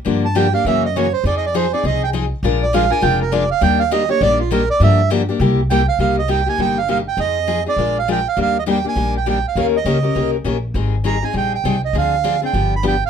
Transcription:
X:1
M:4/4
L:1/8
Q:"Swing" 1/4=202
K:Fdor
V:1 name="Accordion"
z =a g f _f e _d c | (3d e d c d e g z2 | z d f a g B d f | g f e _d =d F B d |
=e2 z4 g f | [K:Cm] f e g a g f f g | e3 d2 f g f | f e g a2 g g f |
f e4 z3 | z2 b a g g2 e | f3 g2 =b g f |]
V:2 name="Steel-string acoustic guitar"
[D,F,B,DG] z [D,F,B,DG] [B,DG] [_D,_F,B,_D_G] z [D,F,B,DG] z | [F,CEA] z [F,CEA] [CEA] [F,CEA] z [F,CEA] z | [F,A,DFB] z [F,A,DFB] [DFB] [F,A,DFB] z [F,A,DFB] z | [E,G,B,DG] z [E,G,B,DG] [B,DG] [E,G,B,DG] z [E,G,B,DG] z |
[D,F,B,DG] z [D,F,B,DG] [B,DG] [C,G,B,=EG] z [C,G,B,EG] z | [K:Cm] [C,G,B,EG] z [C,G,B,EG] [B,EG] [C,G,B,EG] z [C,G,B,EG] z | [F,CEA] z [F,CEA] [CEA] [F,A,DFB] z [F,A,DFB] z | [E,G,B,DG] z [E,G,B,DG] [B,DG] [E,G,B,DG] z [E,G,B,DG] z |
[E,B,_DGB] z [E,B,DGB] [DGB] [E,B,DGB] z [E,B,DGB] z | [E,G,CEA] z [E,G,CEA] [CEA] [E,G,CEA] z [E,G,CEA] z | [D,F,CDA] z [D,F,CDA] [CDA] [D,F,=B,DG] z [D,F,B,DG] z |]
V:3 name="Upright bass" clef=bass
G,,4 _G,,4 | F,,4 C,,4 | B,,,4 F,,,4 | E,,4 B,,,4 |
G,,4 C,,4 | [K:Cm] C,,4 G,,,4 | F,,4 B,,,4 | E,,4 B,,,4 |
E,,2 _D,,2 C,,2 B,,,2 | A,,,4 B,,,2 C,,2 | D,,4 G,,,4 |]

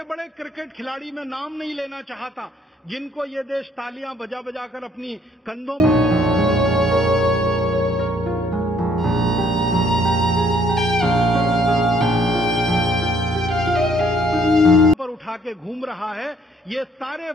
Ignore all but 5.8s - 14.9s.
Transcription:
X:1
M:3/4
L:1/16
Q:1/4=60
K:Bbdor
V:1 name="Violin"
d8 z4 | b6- b g f4 | g6 f e f4 |]
V:2 name="Harp"
[B,,,^A] F,, _A, F B d B d B F A, F,, | (3B,,,2 G2 F,,2 (3G2 A2 G2 (3B,,,2 D2 [Ae]2 | (3B,,,2 F2 F,,2 (3F2 G2 F2 (3A2 E2 F,,2 |]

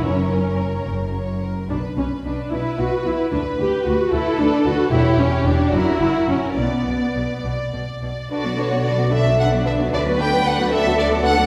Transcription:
X:1
M:6/8
L:1/16
Q:3/8=74
K:Bm
V:1 name="Violin section"
c2 ^A2 c2 A2 c2 A2 | B2 B2 B2 B2 B2 B2 | B2 B2 B2 B2 B2 B2 | c2 c2 c2 ^A2 A2 A2 |
d2 d2 d2 d2 d2 d2 | d2 c2 d2 e2 f2 e2 | d2 g2 f2 e2 d2 f2 |]
V:2 name="Violin section"
^A8- A z3 | z6 B6 | B6 A6 | G6 F6 |
d8- d z3 | [DB] [Fd] [DB] [Fd] [DB] [Fd] [DB] [Fd] [DB] [Fd] [DB] [Fd] | [DB] [Fd] [DB] [Fd] [DB] [Fd] [DB] [Fd] [DB] [Fd] [DB] [Fd] |]
V:3 name="Viola section"
C6 z6 | D2 C2 D2 E2 F2 E2 | D2 G2 F2 E2 D2 F2 | E2 C2 D2 E4 C2 |
B,6 z6 | [D,D] [F,B,] [D,D] [F,B,] [D,D] [F,B,] [D,D] [F,B,] [D,D] [F,B,] [D,D] [F,B,] | [D,D] [F,B,] [D,D] [F,B,] [D,D] [F,B,] [D,D] [F,B,] [D,D] [F,B,] [D,D] [F,B,] |]
V:4 name="Cello section" clef=bass
F,,6 F,,6 | B,,2 B,,2 B,,2 B,,2 B,,2 B,,2 | D,,2 D,,2 D,,2 D,,2 D,,2 D,,2 | E,,2 E,,2 E,,2 F,,2 F,,2 F,,2 |
B,,2 B,,2 B,,2 B,,2 B,,2 B,,2 | F6 D6 | B6 A6 |]
V:5 name="Double bass section" clef=bass
F,,,6 F,,,6 | B,,,2 B,,,2 B,,,2 B,,,2 B,,,2 B,,,2 | D,,2 D,,2 D,,2 D,,2 D,,2 D,,2 | E,,,2 E,,,2 E,,,2 F,,,2 F,,,2 F,,,2 |
B,,,2 B,,,2 B,,,2 B,,,2 B,,,2 B,,,2 | B,,,12 | D,,12 |]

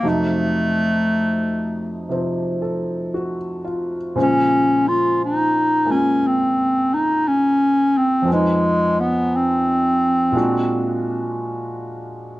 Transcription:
X:1
M:4/4
L:1/16
Q:"Swing" 1/4=58
K:Bbm
V:1 name="Clarinet"
=A,8 z8 | D2 F2 E2 D2 C2 E2 D2 C2 | A,2 _C2 =C8 z4 |]
V:2 name="Grand piano"
z8 z2 =A2 G2 F2- | F z12 z3 | z16 |]
V:3 name="Grand piano" clef=bass
[F,,C,G,=A,E]8 [C,F,C]8 | [B,,D,F,A,c]6 [A,B,F]8- [A,B,F]2 | [F,,F,A,E_c]8 [B,,A,=DFG]8 |]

